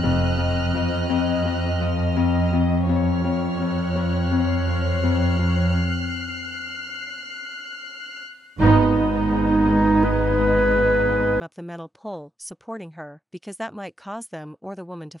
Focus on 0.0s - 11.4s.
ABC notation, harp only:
X:1
M:4/4
L:1/8
Q:1/4=84
K:Ebdor
V:1 name="Harp" clef=bass
[F,,F,] F,, F,, F,, F,, F, F,, F,, | F,, F,, F,, F,, F,, F, F,, F,, | z8 | [K:G#m] G,, G,, G,, G,, G, G,, G,, G,, |]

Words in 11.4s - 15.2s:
up the metal pole supporting her because that might cause them or the woman to